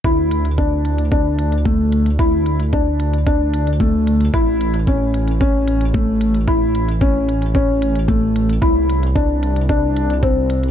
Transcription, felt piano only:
\new Staff \with { instrumentName = "Felt piano" } { \time 4/4 \key a \phrygian \tempo 4 = 112 e'4 d'4 d'4 a4 | e'4 d'4 d'4 a4 | e'4 cis'4 cis'4 a4 | e'4 cis'4 cis'4 a4 |
e'4 d'4 d'4 c'4 | }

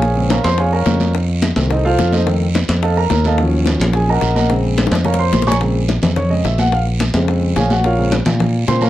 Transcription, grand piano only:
<<
  \new Staff \with { instrumentName = "Grand piano" } { \time 4/4 \key bes \minor \tempo 4 = 215 <aes' des'' f'' aes''>4 <bes' des'' f'' bes''>8 <c'' c'''>8 <aes' des'' f'' aes''>8 <bes' des'' f'' bes''>4. | r2 <ees' a' c'' ees''>8 <f' a' c'' f''>4 <ees' a' c'' ees''>8 | r2 <a' ees'' f'' a''>8 <bes' bes''>4 <a' ees'' f'' a''>8 | r2 <aes' aes''>8 <bes' ees'' ges'' bes''>4 <bes' ees'' ges'' bes''>8 |
r2 <bes' des'' f'' bes''>8 <c'' c'''>4 <des'' aes'' bes'' des'''>8 | r2 des''8 ees''8 e''8 ges''8 | f''8 r2 r8 <aes' des'' f'' aes''>8 <ges' ges''>8 | <f' bes' des'' f''>4 r2 <c'' c'''>8 <bes' des'' f'' bes''>8 | }
  \new Staff \with { instrumentName = "Grand piano" } { \clef bass \time 4/4 \key bes \minor r8 <des aes c'>8 r2 <des aes c'>8 r8 | r4. <ees a c'>8 r2 | <ees a c'>8 r2. r8 | <f ges des'>1 |
<des aes c'>4. r2 r8 | <des aes c'>8 r2 <des aes c'>8 r4 | r4. <des aes c'>4. r4 | r8 <des aes c'>8 r2 <des aes c'>8 r8 | }
>>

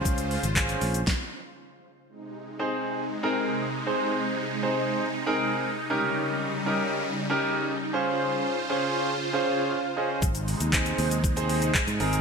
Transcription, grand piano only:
\new Staff \with { instrumentName = "Grand piano" } { \time 4/4 \key aes \major \tempo 4 = 118 << { r1 | r1 | r1 | r1 |
r2 r8 aes''8 f''8 ees''8 | r1 | } \\ { <des' f' aes' c''>8. r16 <des' f' aes' c''>8. r2 r16 | r4 <c' ees' aes' c''>8. r8 <c' ees' aes' bes'>8. r8 <c' ees' aes' c''>8~ | <c' ees' aes' c''>8 r8 <c' ees' aes' c''>8. r8 <c' ees' aes' bes'>8. r8 <des' ees' g' bes'>8~ | <des' ees' g' bes'>8. r16 <des' ees' g' bes'>8. r8 <des' ees' g' bes'>8. r8 <des' f' aes' c''>8~ |
<des' f' aes' c''>8. r16 <des' f' aes' c''>8. r8 <des' f' aes' c''>8. r8 <des' f' aes' c''>8 | r4 <c' ees' aes' c''>8. r8 <c' ees' aes' c''>8. r8 <c' ees' aes' bes'>8 | } >> }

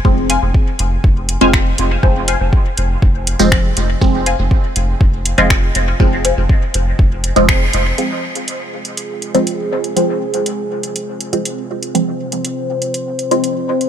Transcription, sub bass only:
\new Staff \with { instrumentName = "Sub bass" } { \clef bass \time 4/4 \key f \minor \tempo 4 = 121 f,,8. f,,16 r8 f,,16 r16 f,,8. f,,8. f,,16 r16 | f,,8. f,,16 r8 f,,16 r16 f,,8. f,,8. f,,16 r16 | f,,8. f,,16 r8 f,,16 r16 f,,8. f,,8. f,,16 r16 | f,,8. f,,16 r8 f,,16 r16 f,,8. f,,8. f,,16 r16 |
r1 | r1 | r1 | }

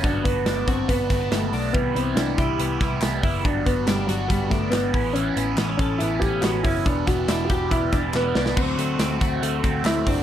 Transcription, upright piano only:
\new Staff \with { instrumentName = "Upright piano" } { \time 4/4 \key g \major \tempo 4 = 141 d'8 b4 c'8 b4 a4 | b8 c'8 d'8 e'2 r8 | d'8 b8 g8 fis8 g8 a8 b4 | cis'4 r8 cis'8 e'8 g'8 fis'8 e'8 |
d'8 fis'8 e'16. g'32 fis'8 e'8 d'8 b8 b8 | c'2. e'8 d'8 | }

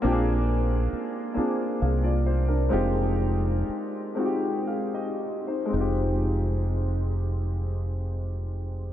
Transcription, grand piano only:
\new Staff \with { instrumentName = "Grand piano" } { \time 6/8 \key f \dorian \tempo 4. = 40 << { r2 <aes' f''>16 <f' d''>16 c''16 <d' bes'>16~ | <d' bes'>16 r4. r16 <aes' f''>16 <g' ees''>8 <ees' c''>16~ | <ees' c''>16 r2 r8. | } \\ { <bes c' d' f' g' aes'>4 r8 <bes c' d' f' aes'>4 r8 | <aes c' ees' f' g'>4 r8 <aes c' ees' f' ges' g'>4 r8 | <aes c' ees' f' g'>2. | } >> }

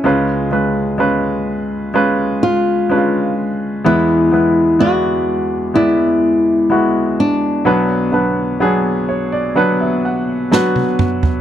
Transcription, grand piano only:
<<
  \new Staff \with { instrumentName = "Grand piano" } { \time 4/4 \key e \mixolydian \tempo 4 = 63 << { r1 | r1 | r4. cis''16 d''16 fis''16 e''16 fis''8 a''4 | } \\ { <gis cis' eis' b'>8 <gis cis' eis' b'>8 <gis cis' eis' b'>4 <gis cis' eis' b'>4 <gis cis' d' eis' b'>4 | <gis b e' b'>8 <gis b e' b'>8 <gis b e' d''>4 <gis b e' d''>4 <gis b e' fis'>4 | <fis b d' b'>8 <fis b d' b'>8 <fis b d' gis'>4 <fis b d' b'>4 <fis b d' b'>4 | } >> }
  \new Staff \with { instrumentName = "Grand piano" } { \clef bass \time 4/4 \key e \mixolydian <cis, cis>1 | <e, e>1 | <b,, b,>1 | }
>>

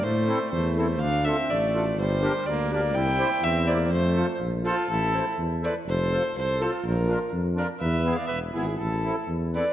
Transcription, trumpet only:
\new Staff \with { instrumentName = "Trumpet" } { \time 2/4 \key f \major \tempo 4 = 123 a4 a8 a8 | d'8 c'8 a4 | g4 bes8 bes8 | e'4 c'8 bes8 |
a4 r8 f'8 | \key a \minor e'4 r8 b'8 | a'4 a'8 f'8 | f'4 r8 bes'8 |
b'8. d''16 b'8 e'8 | e'4 r8 b'8 | }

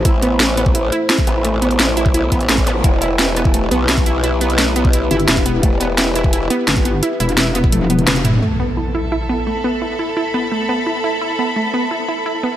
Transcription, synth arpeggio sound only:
\new Staff \with { instrumentName = "Synth arpeggio sound" } { \time 4/4 \key a \minor \tempo 4 = 172 e'8 b8 a8 b8 e'8 e'8 e'8 b8 | a8 b8 e'8 e'8 e'8 b8 a8 b8 | e'8 e'8 e'8 b8 a8 b8 e'8 e'8 | e'8 b8 a8 b8 e'8 e'8 e'8 b8 |
a8 b8 e'8 e'8 e'8 b8 a8 b8 | e'8 e'8 e'8 b8 a8 b8 b8 e'8 | a8 b8 e'8 e'8 e'8 b8 a8 b8 | e'8 e'8 e'8 b8 a8 b8 e'8 e'8 |
e'8 b8 a8 b8 e'8 e'8 e'8 b8 | }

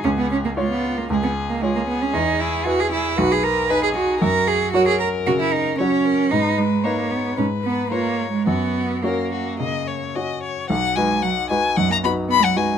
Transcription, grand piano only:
\new Staff \with { instrumentName = "Grand piano" } { \time 4/4 \key cis \mixolydian \tempo 4 = 114 cis,4 <eis' cis''>4 cis,4 <eis' cis''>4 | \key b \major e,4 <e' b'>4 b,,4 <dis' b'>4 | fis,4 <fis fis' cis''>4 cis4 <fis fis' cis''>4 | gis,4 <dis' b'>4 gis,4 <eis' b'>4 |
fis,4 <cis' fis' cis''>4 cis4 <cis' fis' cis''>4 | b,,8 <dis' fis' b'>4 <dis' fis' b'>8 fis,8 <dis' fis' b'>4 <dis' fis' b'>8 | }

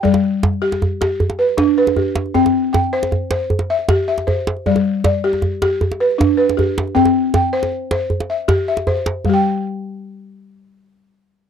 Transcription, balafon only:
\new Staff \with { instrumentName = "Balafon" } { \time 12/8 \key g \major \tempo 4. = 104 << { <d'' g''>4. r2 b'4 b'4. | g''4 g''4. r4 e''4 e''4. | d''4 d''4. r4 b'4 b'4. | g''4 g''4. r4 e''4 e''4. |
<g g' g''>1. | } \\ { g4 r8 g'4 g'4 r8 d'4 g'4 | c'4 r8 c''4 c''4 r8 g'4 c''4 | g4 r8 g'4 g'4 r8 d'4 g'4 | c'4 r8 c''4 c''4 r8 g'4 c''4 |
r1. | } >> }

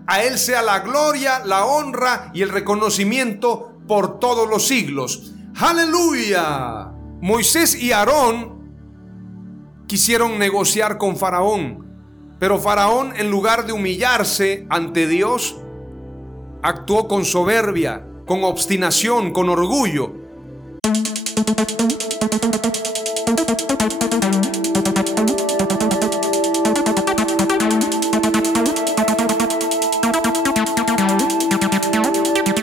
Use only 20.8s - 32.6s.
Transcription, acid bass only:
\new Staff \with { instrumentName = "Acid bass" } { \time 4/4 \tempo 4 = 142 a8 e'16 r8 a16 a16 a16 r16 bes16 e'16 r8 a16 a16 bes16 | a16 bes16 r4 r16 bes16 e'16 bes16 r16 cis'16 a16 r16 bes16 bes16 | g8 d'16 r8 g16 g16 g16 r16 a16 d'16 r8 g16 g16 a16 | g16 a16 r4 r16 a16 d'16 a16 g16 g'16 a16 r16 g16 g'16 |
a8 e'16 r8 a16 a16 a16 r16 bes16 e'16 r8 a16 a16 bes16 | a16 bes16 r4 r16 bes16 e'16 bes16 r16 cis'16 a16 r16 bes16 bes16 | g8 d'16 r8 g16 g16 g16 r16 a16 d'16 r8 g'16 g16 a16 | }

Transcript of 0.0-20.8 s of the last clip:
A Él sea la gloria, la honra y el reconocimiento por todos los siglos. Aleluya. Moisés y Aarón quisieron negociar con Faraón, pero Faraón en lugar de humillarse ante Dios, actuó con soberbia, con obstinación, con orgullo